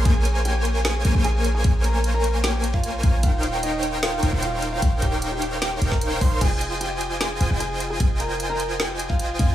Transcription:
<<
  \new Staff \with { instrumentName = "Digital synth lead" } { \time 4/4 \key bes \dorian \tempo 4 = 151 aes''2~ aes''8 aes''16 aes''4~ aes''16 | aes''2.~ aes''8 aes''16 r16 | g''2~ g''8 g''16 g''4~ g''16 | g''2~ g''8 g''4 c'''8 |
aes''2~ aes''8 aes''16 aes''4~ aes''16 | aes''2.~ aes''8 aes''16 r16 | }
  \new Staff \with { instrumentName = "Grand piano" } { \time 4/4 \key bes \dorian <aes' aes''>4 <g' g''>4 <aes' aes''>4 <aes' aes''>8. <aes' aes''>16~ | <aes' aes''>8 <bes' bes''>8. <bes' bes''>8. <g' g''>8. <f' f''>8. <f' f''>8 | <f' f''>4 <ees' ees''>4 <f' f''>4 <f' f''>8. <f' f''>16~ | <f' f''>8 <g' g''>8. <g' g''>8. <g' g''>8. <bes' bes''>8. <c'' c'''>8 |
<aes' aes''>4 <g' g''>4 <aes' aes''>4 <aes' aes''>8. <aes' aes''>16~ | <aes' aes''>8 <bes' bes''>8. <bes' bes''>8. <g' g''>8. <f' f''>8. <f' f''>8 | }
  \new Staff \with { instrumentName = "Supersaw synth" } { \time 4/4 \key bes \dorian <bes bes' c'' des'' aes''>2~ <bes bes' c'' des'' aes''>8 <bes bes' c'' des'' aes''>16 <bes bes' c'' des'' aes''>4~ <bes bes' c'' des'' aes''>16 | <bes bes' c'' des'' aes''>2.~ <bes bes' c'' des'' aes''>8 <bes bes' c'' des'' aes''>16 r16 | <ees' bes' c'' des'' f'' g''>2~ <ees' bes' c'' des'' f'' g''>8 <ees' bes' c'' des'' f'' g''>16 <ees' bes' c'' des'' f'' g''>4~ <ees' bes' c'' des'' f'' g''>16 | <ees' bes' c'' des'' f'' g''>2~ <ees' bes' c'' des'' f'' g''>8 <ees' bes' c'' des'' f'' g''>4 <ees' des''>8 |
<f' c'' ees'' g'' aes''>2~ <f' c'' ees'' g'' aes''>8 <f' c'' ees'' g'' aes''>16 <f' c'' ees'' g'' aes''>4~ <f' c'' ees'' g'' aes''>16 | <f' c'' ees'' g'' aes''>2.~ <f' c'' ees'' g'' aes''>8 <f' c'' ees'' g'' aes''>16 r16 | }
  \new Staff \with { instrumentName = "808-style bass" } { \clef bass \time 4/4 \key bes \dorian bes,,2~ bes,,8 bes,,16 bes,,4~ bes,,16 | bes,,2.~ bes,,8 bes,,8 | ees,,2~ ees,,8 ees,,16 ees,,4~ ees,,16 | ees,,2~ ees,,8 ees,,4 ees,,8 |
f,,2~ f,,8 f,,16 f,,4~ f,,16 | f,,2.~ f,,8 f,8 | }
  \new DrumStaff \with { instrumentName = "Drums" } \drummode { \time 4/4 <hh bd>8 hh8 hh8 hh8 <hh sn>8 hh8 hh8 hh8 | <hh bd>8 hh8 hh8 hh8 <hh sn>8 hh16 bd16 hh8 <hh bd>8 | <hh bd>8 hh8 hh8 hh8 <hh sn>8 hh8 hh8 hh8 | <hh bd>8 <hh bd>8 hh8 hh8 <hh sn>8 hh16 <bd sn>16 hh8 <hho bd>8 |
<cymc hh bd>8 hh8 hh8 hh8 <hh sn>8 hh8 hh8 hh8 | <hh bd>8 hh8 hh8 hh8 <hh sn>8 hh16 bd16 hh8 <hh bd>8 | }
>>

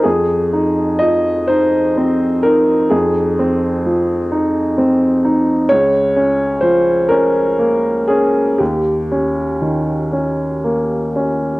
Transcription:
\new Staff \with { instrumentName = "Upright piano" } { \time 6/8 \key f \minor \tempo 4. = 42 << { aes'4 ees''8 c''4 bes'8 | aes'2~ aes'8 r8 | des''4 c''8 bes'4 aes'8 | g'2~ g'8 r8 | } \\ { f,8 ees'8 f8 ees'8 c'8 ees'8 | f,8 c'8 f8 ees'8 c'8 ees'8 | des,8 des'8 f8 des'8 bes8 des'8 | ees,8 des'8 ees8 des'8 bes8 des'8 | } >> }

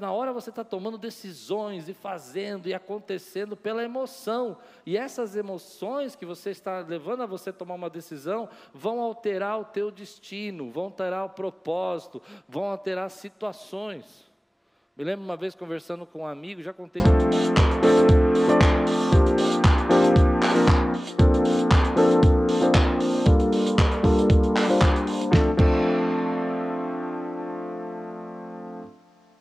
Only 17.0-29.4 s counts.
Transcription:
<<
  \new Staff \with { instrumentName = "Electric grand piano" } { \time 4/4 \key f \major \tempo 4 = 116 <f a c' d' a'>4. <f a c' d' a'>4~ <f a c' d' a'>16 <f a c' d' d''>4~ <f a c' d' d''>16 | <f bes c' d' g'>4. <f bes c' d' g'>4~ <f bes c' d' g'>16 <f bes c' d' bes'>8. r8 | <f bes c' d' a'>4. <f bes c' d' a'>4~ <f bes c' d' a'>16 <f bes c' d' c''>4~ <f bes c' d' c''>16 | <g bes d' f' a'>4. <g bes d' f' a'>4~ <g bes d' f' a'>16 <g bes d' f' c''>4~ <g bes d' f' c''>16 |
<f a c' d' a'>16 r16 <f a c' d' a'>2.~ <f a c' d' a'>8~ | <f a c' d' a'>1 | }
  \new DrumStaff \with { instrumentName = "Drums" } \drummode { \time 4/4 <hh bd>16 hh16 hho16 hh16 <hc hh bd>16 hh16 hho16 hh16 <hh bd>8 hho16 hh16 <hc hh bd>8 hho16 hho16 | <hh bd>16 hh16 hho16 hh16 <hc hh bd>16 hh16 hho16 hh16 <hh bd>8 <hc hho>16 hho16 <hc bd>8 hho16 hh16 | <hh bd>16 hh16 hho16 hh16 <hc hh bd>16 hh16 hho16 hh16 <hh bd>8 hho16 hh16 <hc hh bd>8 hho16 hho16 | <hh bd>16 hh16 hho16 hh16 <hc hh bd>16 hh16 <hho bd>16 hh16 <hh bd>16 hh16 <hc hho>16 hho16 <hc hh bd>16 hh16 hho16 hh16 |
<bd sn>8 <cymc bd>8 r4 r4 r4 | r4 r4 r4 r4 | }
>>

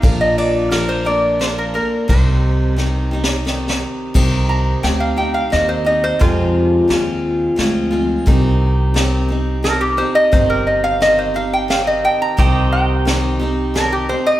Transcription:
<<
  \new Staff \with { instrumentName = "Resonator guitar played with a steel bar" } { \time 3/4 \key c \minor \tempo 4 = 88 f''16 ees''16 d''8 bes'16 c''16 d''8 c''16 bes'16 bes'8 | c''2 r4 | r8 bes''8 g''16 f''16 g''16 f''16 ees''16 c''16 ees''16 c''16 | f'2. |
r2 bes'16 g'16 c''16 ees''16 | c''16 bes'16 ees''16 f''16 ees''16 c''16 f''16 g''16 f''16 ees''16 g''16 bes''16 | g''8 g''8 r4 bes'16 g'16 c''16 ees''16 | }
  \new Staff \with { instrumentName = "Pedal steel guitar" } { \time 3/4 \key c \minor r2. | r2. | r2. | r2. |
r2. | r2. | <g' c'' ees''>2. | }
  \new Staff \with { instrumentName = "Steel-string acoustic guitar" } { \time 3/4 \key c \minor <bes, f bes d' bes'>4 <f bes d' bes'>8 <bes d' bes'>8 <f bes d' bes'>8 <bes d' bes'>8 | <c ees c' ees' g'>4 <ees c' ees' g'>8 <c' ees' g'>8 <ees c' ees' g'>4 | <c ees c' ees' g'>4 <c' ees' g'>8 <c' ees' g'>8 <ees c' ees' g'>8 <c' ees' g'>8 | <f, c f aes c' f'>4 <f aes c' f'>4 <f aes c' f'>8 <f aes c' f'>8 |
<c ees c' ees' g'>4 <ees c' ees' g'>8 <c' ees' g'>8 <ees c' ees' g'>8 <c' ees' g'>8 | <c ees c' ees' g'>4 <ees c' ees' g'>8 <c' ees' g'>8 <ees c' ees' g'>4 | <c ees c' ees' g'>4 <ees c' ees' g'>8 <c' ees' g'>8 <ees c' ees' g'>8 <c' ees' g'>8 | }
  \new Staff \with { instrumentName = "Upright bass" } { \clef bass \time 3/4 \key c \minor bes,,2. | c,2. | c,4 d,4 ees,4 | f,4 ees,4 d,4 |
c,2. | g,,2. | c,2. | }
  \new DrumStaff \with { instrumentName = "Drums" } \drummode { \time 3/4 <bd cymr>8 cymr8 <cymr sn>4 <cymr sn>4 | <bd cymr>4 \tuplet 3/2 { sn8 r8 sn8 sn8 sn8 r8 } | <cymc bd>4 <hh sn>4 <hh sn>4 | <hh bd>4 <hh sn>4 <hh sn>4 |
<hh bd>4 <hh sn>4 <hh sn>4 | <hh bd>4 <hh sn>4 <hh sn>4 | <hh bd>4 <hh sn>4 <hh sn>4 | }
>>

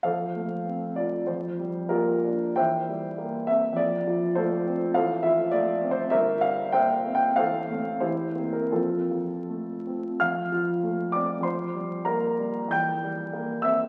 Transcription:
<<
  \new Staff \with { instrumentName = "Grand piano" } { \time 2/4 \key f \major \tempo 4 = 97 << { f''4. d''8 | c''4 bes'4 | g''4. e''8 | d''4 c''4 |
f''8 e''8 \tuplet 3/2 { d''4 c''8 } | e''8 f''8 \tuplet 3/2 { g''4 g''8 } | f''4 c''8. bes'16 | a'4 r4 |
f'''4. d'''8 | c'''4 bes''4 | g'''4. e'''8 | } \\ { <a' c''>4. r8 | r4 <f' g'>4 | <c'' e''>4. r8 | r4 <f' a'>4 |
<a' c''>8 r4. | <bes' c''>8 r8 <c'' e''>8 r8 | <a' c''>4 <e' g'>8. r16 | <c' f'>4 r4 |
f''4. d''8 | c''4 bes'4 | g''4. e''8 | } >> }
  \new Staff \with { instrumentName = "Grand piano" } { \time 2/4 \key f \major f,8 a8 c'8 f'8 | f,8 g8 bes8 d'8 | e,8 g8 bes8 c'8 | f,8 f8 a8 c'8 |
a,,8 f8 a8 c'8 | g,,8 g8 bes8 c'8 | a,,8 <a c'>8 e,8 <bes c'>8 | f,8 f8 a8 c'8 |
f,8 f8 a8 c'8 | f,8 g8 bes8 g8 | e,8 g8 bes8 c'8 | }
>>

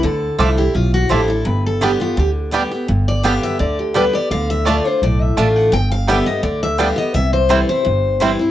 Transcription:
<<
  \new Staff \with { instrumentName = "Steel-string acoustic guitar" } { \time 4/4 \key g \mixolydian \tempo 4 = 169 a'4. g'8 f'8 fis'8 g'8 a'8 | b'8 a'8 g'8 f'8 g'8 r4. | r8 d''8 f''8 e''8 d''8 g'8 b'8 d''8 | f''8 e''8 d''8 c''8 d''8 e''8 f''8 fis''8 |
g''8 f''8 e''8 ees''8 d''8 e''8 f''8 ees''8 | e''8 c''8 a'8 c''4. r4 | }
  \new Staff \with { instrumentName = "Mandolin" } { \time 4/4 \key g \mixolydian r4 <f' a' e'' d'''>16 r4. r16 <f' a' e'' d'''>16 r8. | r4 <b g' d'' g''>16 r4. r16 <b g' d'' g''>16 r8. | r4 <b g' d'' g''>16 r4. r16 <b g' d'' g''>16 r8. | r4 <a f' d'' a''>16 r4. r16 <a f' d'' a''>16 r8. |
r4 <b g' d'' g''>16 r4. r16 <b g' d'' g''>16 r8. | r4 <c' e' c'' g''>16 r4. r16 <c' e' c'' g''>16 r8. | }
  \new Staff \with { instrumentName = "Five-string banjo" } { \time 4/4 \key g \mixolydian r4 <a d'>8 r4. <a d'>8 r8 | r4 <g b d'>8 r4. <g b d'>8 r8 | r4 <g b d'>8 r4. <g b d'>8 r8 | r4 <a d'>8 r4. <a d'>8 r8 |
r4 <g b d'>8 r4. <g b d'>8 r8 | r4 <g c' e'>8 r4. <g c' e'>8 r8 | }
  \new Staff \with { instrumentName = "Steel-string acoustic guitar" } { \time 4/4 \key g \mixolydian << { r4 <f a d' e'>8 <d' e'>8 r4 <f a d' e'>8 <d' e'>8 | r4 <d g b g'>8 <b g'>8 r4 <d g b g'>8 <b g'>8 | r4 <d g b g'>4 r4 <d g b g'>8 <b g'>8 | r4 <d a d' f'>8 <d' f'>8 r4 <d a d' f'>4 |
r4 <d g b g'>8 <b g'>8 r4 <d g b g'>8 <b g'>8 | r4 <e g c' e'>8 <c' e'>8 r4 <e g c' e'>8 <c' e'>8 | } \\ { d2 a,2 | g,2 d2 | g,2 d2 | d2 a,2 |
g,2 d2 | c2 g,2 | } >> }
  \new Staff \with { instrumentName = "Upright bass" } { \clef bass \time 4/4 \key g \mixolydian d,4 c,4 b,,4 a,,4 | g,,2 d,2 | g,,2 d,2 | d,2 b,,4 a,,4 |
g,,2 d,2 | c,2 g,,2 | }
>>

